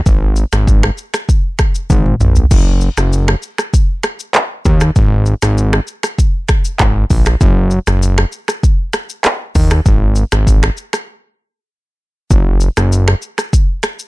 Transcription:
0.06 analog synth bass G#1, kick, shaker
0.36 shaker
0.52 analog synth bass G#1, finger snap, cross-stick, shaker
0.67 kick, shaker
0.83 finger snap, cross-stick
0.98 shaker
1.14 finger snap, cross-stick, shaker
1.29 kick, shaker
1.59 finger snap, kick, cross-stick, shaker
1.75 shaker
1.90 analog synth bass G#1, kick, high tom, shaker
2.06 mid tom
2.20 analog synth bass A#1, mid tom, shaker
2.36 floor tom, shaker
2.51 analog synth bass F#1, kick, crash, shaker
2.81 shaker
2.97 analog synth bass F#1, finger snap, cross-stick, shaker
3.13 shaker
3.28 finger snap, cross-stick
3.43 shaker
3.58 finger snap, cross-stick, shaker
3.74 kick, shaker
4.03 finger snap, cross-stick, shaker
4.20 shaker
4.34 finger snap, cross-stick, clap, shaker
4.65 analog synth bass D#2, kick, shaker
4.80 finger snap, cross-stick, shaker
4.96 analog synth bass G#1, kick, shaker
5.26 shaker
5.42 analog synth bass G#1, finger snap, cross-stick, shaker
5.58 shaker
5.73 finger snap, cross-stick
5.87 shaker
6.03 finger snap, cross-stick, shaker
6.18 kick, shaker
6.49 finger snap, kick, cross-stick, shaker
6.65 shaker
6.79 analog synth bass G#1, finger snap, kick, cross-stick, clap, shaker
7.10 analog synth bass A#1, kick, open hi-hat, shaker
7.25 finger snap, cross-stick, shaker
7.41 analog synth bass F#1, kick, shaker
7.71 shaker
7.87 analog synth bass F#1, finger snap, cross-stick, shaker
8.03 shaker
8.18 finger snap, cross-stick
8.32 shaker
8.48 finger snap, cross-stick, shaker
8.63 kick, shaker
8.93 finger snap, cross-stick, shaker
9.10 shaker
9.24 finger snap, cross-stick, clap, shaker
9.55 analog synth bass D#2, kick, open hi-hat, shaker
9.70 finger snap, cross-stick, shaker
9.86 analog synth bass G#1, kick, shaker
10.16 shaker
10.32 analog synth bass G#1, finger snap, cross-stick, shaker
10.47 kick, shaker
10.63 finger snap, cross-stick
10.77 shaker
10.93 finger snap, cross-stick, shaker
12.31 analog synth bass F#1, kick, shaker
12.60 shaker
12.77 analog synth bass F#1, finger snap, cross-stick, shaker
12.92 shaker
13.08 finger snap, cross-stick
13.22 shaker
13.38 finger snap, cross-stick, shaker
13.53 kick, shaker
13.83 finger snap, cross-stick, shaker
13.99 shaker

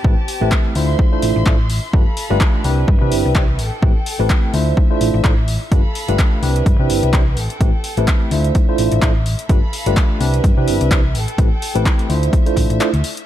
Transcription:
Already playing: violin section C4 G4 A5
0.04 fingered electric bass A1, tine electric piano A3 C4 E4 G4 B4, kick
0.28 open hi-hat
0.41 fingered electric bass A1, tine electric piano A3 C4 E4 G4 B4
0.52 kick, clap
0.75 fingered electric bass D2, tine electric piano A3 D4 E4 F4 C5, violin section E5 C6, open hi-hat
0.99 kick
1.12 tine electric piano A3 D4 E4 F4 C5
1.22 fingered electric bass A1, open hi-hat
1.36 fingered electric bass A1
1.46 tine electric piano A3 D4 E4 F4 C5, kick, clap
1.70 open hi-hat
1.93 fingered electric bass G1, tine electric piano A3 D4 F4 G4 B4, violin section A4 F5 B5, kick
2.17 open hi-hat
2.30 fingered electric bass G1, tine electric piano A3 D4 F4 G4 B4
2.41 kick, clap
2.64 fingered electric bass C2, tine electric piano C4 D4 E4 G4 B4, violin section B4 E5, open hi-hat
2.88 fingered electric bass G2, kick
3.01 fingered electric bass C3, tine electric piano C4 D4 E4 G4 B4
3.12 fingered electric bass G1, open hi-hat
3.25 fingered electric bass C2
3.35 tine electric piano C4 D4 E4 G4 B4, kick, clap
3.59 fingered electric bass A1, violin section A4 G5, open hi-hat
3.82 fingered electric bass A1, tine electric piano A3 C4 E4 G4 B4, kick
4.06 open hi-hat
4.19 fingered electric bass A1, tine electric piano A3 C4 E4 G4 B4
4.30 kick, clap
4.53 fingered electric bass D2, tine electric piano A3 D4 E4 F4 C5, violin section E5, open hi-hat
4.77 kick
4.90 tine electric piano A3 D4 E4 F4 C5
5.01 fingered electric bass A1, open hi-hat
5.14 fingered electric bass A1
5.24 tine electric piano A3 D4 E4 F4 C5, kick, clap
5.48 open hi-hat
5.71 fingered electric bass G1, tine electric piano A3 D4 F4 G4 B4, violin section A4 F5 B5, kick, closed hi-hat
5.95 open hi-hat
6.08 fingered electric bass G1, tine electric piano A3 D4 F4 G4 B4, closed hi-hat
6.19 kick, clap, closed hi-hat
6.42 fingered electric bass C2, tine electric piano C4 D4 E4 G4 B4, violin section B4 E5, open hi-hat
6.56 closed hi-hat
6.66 fingered electric bass G2, kick, closed hi-hat
6.79 fingered electric bass C3, tine electric piano C4 D4 E4 G4 B4
6.90 fingered electric bass G1, open hi-hat
7.03 fingered electric bass C2, closed hi-hat
7.13 tine electric piano C4 D4 E4 G4 B4, kick, clap, closed hi-hat
7.37 fingered electric bass A1, violin section A4 G5, open hi-hat
7.50 closed hi-hat
7.61 fingered electric bass A1, tine electric piano A3 C4 E4 G4 B4, kick, closed hi-hat
7.84 open hi-hat
7.97 fingered electric bass A1, tine electric piano A3 C4 E4 G4 B4, closed hi-hat
8.08 kick, clap, closed hi-hat
8.31 fingered electric bass D2, tine electric piano A3 D4 E4 F4 C5, violin section E5, open hi-hat
8.44 closed hi-hat
8.55 kick, closed hi-hat
8.68 tine electric piano A3 D4 E4 F4 C5
8.78 fingered electric bass A1, open hi-hat
8.92 fingered electric bass A1, closed hi-hat
9.02 tine electric piano A3 D4 E4 F4 C5, kick, clap, closed hi-hat
9.26 open hi-hat
9.39 closed hi-hat
9.49 fingered electric bass G1, tine electric piano A3 D4 F4 G4 B4, violin section A4 F5 B5, kick, closed hi-hat
9.73 open hi-hat
9.86 fingered electric bass G1, tine electric piano A3 D4 F4 G4 B4, closed hi-hat
9.97 kick, clap, closed hi-hat
10.20 fingered electric bass C2, tine electric piano C4 D4 E4 G4 B4, violin section B4 E5, open hi-hat
10.34 closed hi-hat
10.44 fingered electric bass G2, kick, closed hi-hat
10.57 fingered electric bass C3, tine electric piano C4 D4 E4 G4 B4
10.68 fingered electric bass G1, open hi-hat
10.81 fingered electric bass C2, closed hi-hat
10.91 tine electric piano C4 D4 E4 G4 B4, kick, clap, closed hi-hat
11.15 fingered electric bass A1, violin section A4 G5, open hi-hat
11.28 closed hi-hat
11.38 fingered electric bass A1, tine electric piano A3 C4 E4 G4 B4, kick, closed hi-hat
11.62 open hi-hat
11.75 fingered electric bass A1, tine electric piano A3 C4 E4 G4 B4, closed hi-hat
11.86 kick, clap, closed hi-hat
11.99 closed hi-hat
12.09 fingered electric bass D2, tine electric piano A3 D4 E4 F4 C5, violin section E5, open hi-hat
12.23 closed hi-hat
12.33 kick, closed hi-hat
12.46 tine electric piano A3 D4 E4 F4 C5, closed hi-hat
12.57 fingered electric bass A1, kick, open hi-hat
12.70 fingered electric bass A1, closed hi-hat
12.80 tine electric piano A3 D4 E4 F4 C5, clap, closed hi-hat
12.93 fingered electric bass D2, closed hi-hat
13.04 open hi-hat
13.17 closed hi-hat

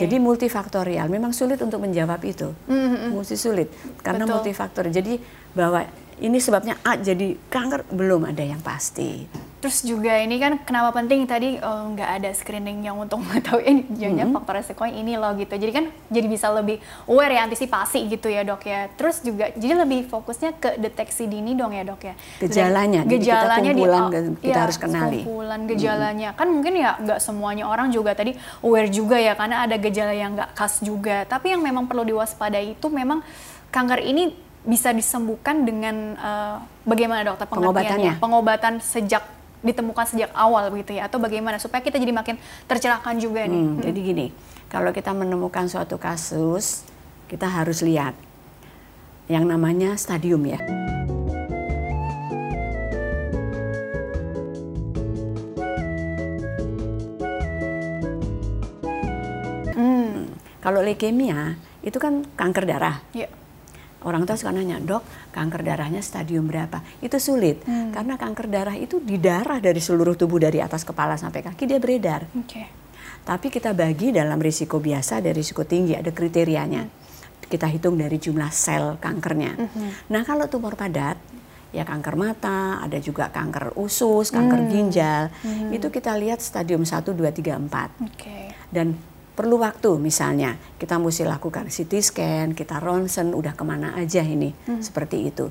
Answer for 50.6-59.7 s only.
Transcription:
Already playing: nylon-string guitar B2, grand piano E4 A4 B4 F#5, flute E5
50.67 nylon-string guitar F#3 A3 E4, flute F#5, closed hi-hat
50.87 upright bass C#2, nylon-string guitar F#2, kick, cross-stick, closed hi-hat
51.08 nylon-string guitar C4 F#4 A#4, closed hi-hat
51.27 upright bass D#2, grand piano D#4 C5 F#5, flute F#5, closed hi-hat
51.49 upright bass D#2, nylon-string guitar B3 F4 A4, flute F5, kick, closed hi-hat
51.66 upright bass D2, nylon-string guitar D3, grand piano D4 A4 B4, kick, cross-stick, closed hi-hat
51.72 grand piano F5
51.88 upright bass D2, flute A5, closed hi-hat
52.09 cross-stick, closed hi-hat
52.30 nylon-string guitar B3 F4 A4, flute G#5, closed hi-hat
52.50 upright bass A1, nylon-string guitar A2, flute F5, kick, closed hi-hat
52.71 flute E5, closed hi-hat
52.91 nylon-string guitar B3 F4 A4, flute D5, cross-stick, closed hi-hat
53.12 upright bass D2, kick, closed hi-hat
53.29 upright bass A1, nylon-string guitar A3 C#4 G#4, grand piano C#4, kick, closed hi-hat
53.33 grand piano B4 G#5, nylon-string guitar B4, flute C#5
53.52 upright bass A1, cross-stick, closed hi-hat
53.74 closed hi-hat
53.94 nylon-string guitar C#4 G#4 B4, kick, closed hi-hat
54.14 upright bass E2, nylon-string guitar E3, kick, cross-stick, closed hi-hat
54.34 nylon-string guitar C#4 G#4 B4, closed hi-hat
54.55 closed hi-hat
54.75 upright bass A1, kick, closed hi-hat
54.95 upright bass A1, nylon-string guitar A3 E4 G#4 C#5, kick, cross-stick, closed hi-hat
55.15 upright bass A1, closed hi-hat
55.36 cross-stick, closed hi-hat
55.56 nylon-string guitar E4 G#4 C#5, flute F#5, kick, closed hi-hat
55.77 upright bass E2, nylon-string guitar E3, kick, closed hi-hat
55.81 flute E5
55.98 closed hi-hat
56.18 nylon-string guitar E4 G#4 C#5, cross-stick, closed hi-hat
56.38 upright bass A1, flute C#5, kick, closed hi-hat
56.58 upright bass A1, nylon-string guitar A3 E4 G#4 C#5, kick, closed hi-hat
56.78 upright bass A1, cross-stick, closed hi-hat
57.00 closed hi-hat
57.20 nylon-string guitar E4 G#4 C#5, flute F#5, kick, closed hi-hat
57.40 upright bass E2, nylon-string guitar E3, kick, cross-stick, closed hi-hat
57.44 flute E5
57.61 nylon-string guitar E4 G#4 C#5, closed hi-hat
57.81 closed hi-hat
58.01 upright bass A1, nylon-string guitar D4 E4 B4, flute C#5, kick, closed hi-hat
58.21 upright bass G#1, nylon-string guitar G#3, kick, cross-stick, closed hi-hat
58.41 upright bass G#1, closed hi-hat
58.63 cross-stick, closed hi-hat
58.83 nylon-string guitar D4 E4 B4, flute G#5, kick, closed hi-hat
59.03 upright bass B1, nylon-string guitar G#3, kick, closed hi-hat
59.07 flute F#5
59.23 closed hi-hat
59.44 nylon-string guitar D4 E4 B4, cross-stick, closed hi-hat
59.64 upright bass G#1, flute E5, kick, closed hi-hat

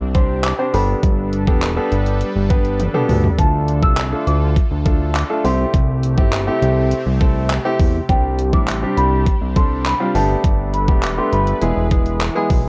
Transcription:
Already playing: analog synth pad C3 C4 D4 G4, marimba D6
0.00 analog synth bass C2
0.15 grand piano C4 D4 G4 C5, kick, closed hi-hat
0.44 marimba D6, clap, closed hi-hat
0.59 grand piano C4 D4 G4 C5
0.74 analog synth bass G1, analog synth pad G3 D4 A4 B4, grand piano B3 D4 G4 A4, marimba B5, open hi-hat
1.03 analog synth bass G1, kick, closed hi-hat
1.33 closed hi-hat
1.47 analog synth bass E1, grand piano B3 D4 G4 A4, kick
1.62 clap, closed hi-hat
1.76 grand piano B3 D4 G4 A4
1.92 analog synth bass G1, closed hi-hat
2.06 closed hi-hat
2.21 closed hi-hat
2.36 analog synth bass G1
2.50 grand piano B3 D4 G4 B4, kick, closed hi-hat
2.65 closed hi-hat
2.80 closed hi-hat, high tom
2.94 grand piano B3 D4 G4 A4, mid tom
3.09 analog synth bass D2, mid tom, open hi-hat
3.24 floor tom
3.38 analog synth bass D2, analog synth pad D3 F4 A4, grand piano A3 D4 F4 A4, marimba A5, kick, closed hi-hat
3.68 closed hi-hat
3.82 analog synth bass C2, grand piano A3 D4 F4 A4, marimba E6, kick
3.97 clap, closed hi-hat
4.12 grand piano A3 D4 F4 A4
4.27 analog synth bass D2, marimba D6, closed hi-hat
4.56 kick, closed hi-hat
4.71 analog synth bass D2
4.85 grand piano A3 D4 F4 A4, kick, closed hi-hat
5.15 marimba D6, clap, closed hi-hat
5.30 grand piano A3 D4 F4 A4
5.44 analog synth bass C2, analog synth pad C3 A3 C4 G4, grand piano A3 C4 E4 G4, marimba C6, open hi-hat
5.74 analog synth bass C2, kick, closed hi-hat
6.03 closed hi-hat
6.18 analog synth bass G1, grand piano A3 C4 E4 G4, kick
6.33 clap, closed hi-hat
6.47 grand piano A3 C4 E4 G4
6.62 analog synth bass C2, closed hi-hat
6.91 closed hi-hat
7.06 analog synth bass C2
7.21 grand piano A3 C4 E4 A4, kick, closed hi-hat
7.50 clap, closed hi-hat
7.65 grand piano A3 C4 E4 G4
7.79 analog synth bass E2, kick, open hi-hat
8.09 analog synth bass C2, grand piano G3 C4 D4 G4, analog synth pad C4 D4 G4, marimba G5, kick, closed hi-hat
8.39 closed hi-hat
8.53 analog synth bass A1, grand piano G3 C4 D4 E4, marimba D6, kick
8.68 clap, closed hi-hat
8.82 grand piano G3 C4 D4 G4
8.97 analog synth bass C2, marimba B5, closed hi-hat
9.26 kick, closed hi-hat
9.41 analog synth bass C2
9.56 grand piano G3 C4 D4 A4, marimba C6, kick, closed hi-hat
9.85 marimba B5, clap, closed hi-hat
10.00 grand piano G3 C4 D4 F4
10.15 analog synth bass G1, analog synth pad G3 A4 B4, grand piano A3 B3 D4 G4, marimba A5, open hi-hat
10.44 analog synth bass G1, kick, closed hi-hat
10.74 marimba B5, closed hi-hat
10.88 analog synth bass E1, grand piano A3 B3 D4 G4, kick
11.03 marimba D6, clap, closed hi-hat
11.17 grand piano A3 B3 D4 G4, marimba C6
11.32 analog synth bass G1, marimba B5, closed hi-hat
11.47 closed hi-hat
11.62 analog synth bass E1, analog synth pad E3 E4 G#4, grand piano G#3 B3 E4 G#4, closed hi-hat
11.77 analog synth bass E1
11.91 grand piano G#3 B3 E4 G#4, kick, closed hi-hat
12.06 closed hi-hat
12.21 clap, closed hi-hat
12.35 grand piano G#3 B3 E4 G#4
12.50 analog synth bass B1, kick, open hi-hat

